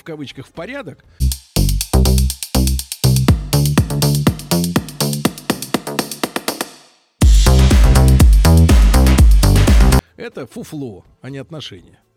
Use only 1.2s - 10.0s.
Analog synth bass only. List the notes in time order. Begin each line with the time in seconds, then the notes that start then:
1.56 G1
1.93 C2
2.05 C2
2.55 C2
3.04 C2
3.53 D2
3.90 D2
4.02 D2
4.51 F2
5.00 D2
5.50 C2
5.87 D2
5.99 D2
6.48 D1
7.46 C2
7.84 C2
7.96 C2
8.45 E2
8.94 C2
9.43 G1
9.80 C2
9.92 C2